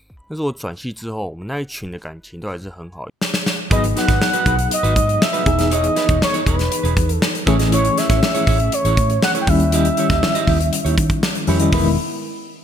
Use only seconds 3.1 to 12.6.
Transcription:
3.21 snare
3.34 snare
3.46 snare
3.70 fingered electric bass G#1, tine electric piano F#3 B3 D#4 G#4, clean electric guitar D#4 F#4 B4, analog synth lead D#5, kick, closed hi-hat
3.84 closed hi-hat
3.96 clean electric guitar D#4 F#4 B4, analog synth lead F#5, snare, closed hi-hat
4.07 fingered electric bass G#1, clean electric guitar D#4 F#4 B4, kick, snare, closed hi-hat
4.22 snare
4.33 clean electric guitar D#4 F#4 B4, closed hi-hat
4.46 fingered electric bass B1, clean electric guitar D#4 F#4 B4, kick, closed hi-hat
4.58 muted clean electric guitar stroke, closed hi-hat
4.71 analog synth lead D#5, muted clean electric guitar stroke, closed hi-hat
4.83 fingered electric bass G#1, clean electric guitar D#4 F#4 B4, closed hi-hat
4.96 fingered electric bass G#2, muted clean electric guitar stroke, kick, closed hi-hat
5.08 muted clean electric guitar stroke, closed hi-hat
5.20 analog synth lead E5, muted clean electric guitar stroke, snare
5.33 clean electric guitar D#4 F#4 B4, closed hi-hat
5.46 fingered electric bass E1, tine electric piano E3 B3 D#4 G#4, kick, closed hi-hat
5.58 muted clean electric guitar stroke, snare, closed hi-hat
5.71 clean electric guitar D#4 G#4 C#5, analog synth lead D#5, closed hi-hat
5.84 closed hi-hat
5.96 clean electric guitar D#4 G#4 B4, snare, closed hi-hat
6.09 fingered electric bass E1, clean electric guitar D#4 G#4 C#5, kick, closed hi-hat
6.21 analog synth lead C#5, muted clean electric guitar stroke, snare
6.33 clean electric guitar D#4 G#4 C#5, closed hi-hat
6.46 fingered electric bass E1, clean electric guitar D#4 G#4 C#5, analog synth lead B4, kick, closed hi-hat
6.58 muted clean electric guitar stroke, snare, closed hi-hat
6.71 muted clean electric guitar stroke, closed hi-hat
6.83 fingered electric bass E1, clean electric guitar D#4 G#4 B4, closed hi-hat
6.96 fingered electric bass E2, muted clean electric guitar stroke, kick, closed hi-hat
7.09 muted clean electric guitar stroke, closed hi-hat
7.15 analog synth lead A4
7.22 muted clean electric guitar stroke, snare
7.34 muted clean electric guitar stroke, closed hi-hat
7.46 fingered electric bass A1, tine electric piano E3 A3 C#4 G#4, clean electric guitar E4 G#4 C#5, kick, closed hi-hat
7.59 clean electric guitar E4 G#4 D#5, snare, closed hi-hat
7.72 clean electric guitar E4 G#4 C#5, analog synth lead C#5, closed hi-hat
7.85 closed hi-hat
7.97 clean electric guitar E4 G#4 C#5, analog synth lead E5, snare, closed hi-hat
8.09 fingered electric bass A1, clean electric guitar E4 G#4 C#5, kick, snare, closed hi-hat
8.23 snare
8.34 clean electric guitar E4 G#4 C#5, closed hi-hat
8.47 fingered electric bass A1, clean electric guitar E4 G#4 C#5, kick, open hi-hat
8.60 muted clean electric guitar stroke, closed hi-hat
8.72 analog synth lead C#5, muted clean electric guitar stroke, closed hi-hat
8.85 fingered electric bass A1, clean electric guitar E4 G#4 C#5, closed hi-hat
8.97 fingered electric bass A2, muted clean electric guitar stroke, kick, closed hi-hat
9.10 muted clean electric guitar stroke, closed hi-hat
9.22 analog synth lead F#5, muted clean electric guitar stroke, snare
9.35 clean electric guitar E4 G#4 C#5, closed hi-hat
9.41 analog synth lead G5
9.46 fingered electric bass D#2, tine electric piano D#3 G3 C#4 E4, analog synth lead E5, muted clean electric guitar stroke, kick, open hi-hat
9.60 muted clean electric guitar stroke, closed hi-hat
9.72 clean electric guitar E4 G4 D#5, closed hi-hat
9.85 closed hi-hat
9.97 clean electric guitar E4 G4 C#5, closed hi-hat
10.10 fingered electric bass D#2, clean electric guitar E4 G4 D#5, kick, snare, closed hi-hat
10.23 muted clean electric guitar stroke, snare
10.35 clean electric guitar E4 G4 D#5, closed hi-hat
10.47 fingered electric bass D#2, clean electric guitar E4 G4 D#5, kick, open hi-hat
10.60 muted clean electric guitar stroke, closed hi-hat
10.73 muted clean electric guitar stroke, closed hi-hat
10.85 fingered electric bass D#2, clean electric guitar E4 G4 C#5, closed hi-hat
10.97 fingered electric bass D#3, muted clean electric guitar stroke, kick, closed hi-hat
11.10 muted clean electric guitar stroke, kick, closed hi-hat
11.23 muted clean electric guitar stroke, snare
11.35 muted clean electric guitar stroke, closed hi-hat
11.47 fingered electric bass F2, tine electric piano D#3 G3 C#4 E4, clean electric guitar E4 G4 C#5, open hi-hat
11.60 clean electric guitar E4 G4 D#5, closed hi-hat
11.72 fingered electric bass E1, tine electric piano D#3 G#3 B3 E4, clean electric guitar D#4 G#4 B4, kick, open hi-hat

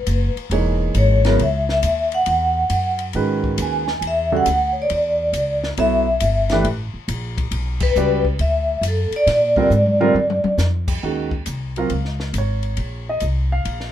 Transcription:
Already playing: vibraphone B4
0.07 upright bass F#1, hi-hat pedal, ride
0.36 muted upright bass stroke, ride
0.50 upright bass E1, grand piano E3 A#3 D#4 G#4 C#5, ride
0.95 upright bass G#1, vibraphone C#5, hi-hat pedal, ride
1.25 grand piano C#3 F#3 B3 E4 A#4, snare, ride
1.38 upright bass C#2, ride
1.43 vibraphone E5
1.69 vibraphone E5, snare
1.83 upright bass D#2, hi-hat pedal, ride
2.12 vibraphone F#5, ride
2.26 upright bass E2, ride
2.70 upright bass F#2, hi-hat pedal, ride
2.99 ride
3.13 upright bass G#2, grand piano D#3 G#3 C#4 F#4 B4, ride
3.44 kick
3.58 upright bass D#2, hi-hat pedal, ride
3.62 vibraphone G#5
3.88 snare
4.01 upright bass E2, ride
4.07 vibraphone E5
4.32 grand piano D3 G3 C#4 F#4 A4
4.37 vibraphone F#5
4.46 upright bass D2, hi-hat pedal, ride
4.72 vibraphone C#5
4.82 vibraphone D5
4.90 upright bass E2, ride
4.96 vibraphone D5
5.33 upright bass C#2, hi-hat pedal, ride
5.64 snare
5.77 upright bass B1, grand piano F#3 B3 E4 A4 C#5, vibraphone E5, ride
6.20 upright bass G1, hi-hat pedal, ride
6.49 grand piano E3 A3 D4 G4 B4, snare, ride
6.64 upright bass A1, ride
6.94 muted upright bass stroke
7.08 upright bass A#1, hi-hat pedal, ride
7.38 kick, ride
7.51 upright bass B1, ride
7.80 vibraphone B4, kick, crash
7.96 upright bass C#2, grand piano G3 C#4 F#4 B4 D5, hi-hat pedal
8.25 kick
8.39 upright bass D2, vibraphone E5, ride
8.81 upright bass F#2, hi-hat pedal, ride
8.88 vibraphone A4
9.11 muted upright bass stroke, ride
9.16 vibraphone D5
9.27 upright bass A#2, snare, ride
9.56 grand piano D3 G3 C4 F4 A#4, kick
9.70 upright bass G#2, hi-hat pedal
9.86 mid tom
10.00 grand piano D3 G3 C4 F4 A#4, mid tom
10.14 upright bass G2, mid tom
10.30 mid tom
10.44 muted upright bass stroke, mid tom
10.58 upright bass F2, snare, hi-hat pedal
10.88 kick, crash
11.03 upright bass D#2, grand piano D#3 G#3 C#4 F#4
11.31 kick
11.46 upright bass C2, hi-hat pedal, ride
11.76 grand piano F#3 C4 F4 A#4 F5, ride
11.90 upright bass C#2, ride
12.05 snare
12.20 snare
12.33 upright bass G#1, hi-hat pedal, ride
12.38 grand piano C#5
12.63 ride
12.77 upright bass A#1, ride
13.09 grand piano D#5
13.20 upright bass C2, hi-hat pedal, ride
13.52 grand piano F5
13.65 upright bass A#1, ride
13.80 snare

